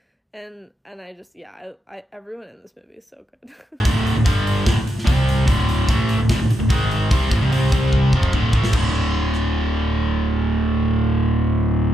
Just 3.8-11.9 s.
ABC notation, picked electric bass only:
X:1
M:4/4
L:1/16
Q:1/4=147
K:Clyd
V:1 name="Picked electric bass" clef=bass
D,,,3 D,,, G,,,4 D,,, z3 C,,4 | D,,,4 A,,,3 D,,, C,, D,,, z D,,, ^G,,,4 | C,,2 A,,, C,, C,,2 C,,4 =F,,,2 D,,,2 A,,,2 | D,,,16- |
D,,,16 |]